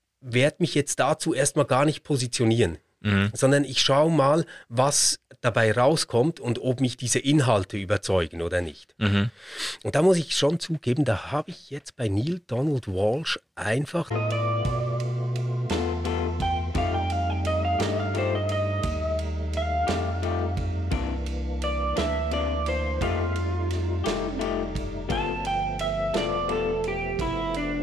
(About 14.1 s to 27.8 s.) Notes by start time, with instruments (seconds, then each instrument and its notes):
Already playing: analog synth bass A2, tonewheel organ A3 B3 F4
14.15 clean electric guitar D#5
14.30 clean electric guitar D5, ride
14.65 analog synth bass B2, kick, ride
15.00 ride
15.35 ride
15.69 analog synth bass E2, clean electric guitar B3 F4 A4, snare, ride
16.05 clean electric guitar G3 B3 F4 A4, ride
16.40 clean electric guitar G5, kick, ride
16.74 analog synth bass F2, clean electric guitar F3 A3 D#4 G4 F5, tonewheel organ G3 A3 D#4, kick, ride
16.94 clean electric guitar G5
17.10 clean electric guitar F5, ride
17.30 clean electric guitar G5
17.45 clean electric guitar D#5, ride
17.65 clean electric guitar F5
17.79 analog synth bass G2, clean electric guitar A3 D#4 G4 D#5, snare, ride
18.00 clean electric guitar F5
18.14 clean electric guitar F3 A3 D#4 G4, ride
18.18 clean electric guitar C5
18.35 clean electric guitar D#5
18.49 clean electric guitar D#5, ride
18.83 analog synth bass D#2, kick, ride
19.19 ride
19.53 clean electric guitar F5, ride
19.87 analog synth bass F2, clean electric guitar A3 D#4 G4, snare, ride
20.22 clean electric guitar F3 A3 D#4 G4, ride
20.57 kick, ride
20.91 analog synth bass C2, clean electric guitar C3 E3 A#3 D4, tonewheel organ E3 A#3 D4, kick, ride
21.26 ride
21.62 clean electric guitar D5, ride
21.96 analog synth bass D2, clean electric guitar E3 A#3 D4 E5, snare, ride
22.31 clean electric guitar C3 E3 A#3 D4 D5, ride
22.66 clean electric guitar C5, ride
23.01 analog synth bass F2, clean electric guitar F3 A3 D#4 F4 G4, tonewheel organ G#3 A#3 E5, kick, ride
23.36 tonewheel organ G3 A3 D#4, ride
23.70 snare, ride
24.04 analog synth bass F1, clean electric guitar A3 D#4 G4, snare, ride
24.39 clean electric guitar F3 A3 D#4 G4, ride
24.75 kick, ride
25.09 analog synth bass G1, tonewheel organ F#3 A#3 C4, clean electric guitar G3 B3 F4 A4 A5, kick, ride
25.44 tonewheel organ F3 A3 B3, clean electric guitar G5, ride
25.79 clean electric guitar E5, ride
26.14 analog synth bass E1, clean electric guitar B3 F4 A4 D5, snare, ride
26.48 clean electric guitar G3 B3 F4 A4, ride
26.84 ride
26.88 clean electric guitar G4
27.19 analog synth bass F1, clean electric guitar E4, kick, ride
27.54 clean electric guitar D4, ride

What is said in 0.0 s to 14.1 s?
werde mich jetzt dazu erstmal gar nicht positionieren, mhm. sondern ich schaue mal, was dabei rauskommt und ob mich diese Inhalte überzeugen oder nicht. Mhm. Und da muss ich schon zugeben, da habe ich jetzt bei Neil Donald Walsh einfach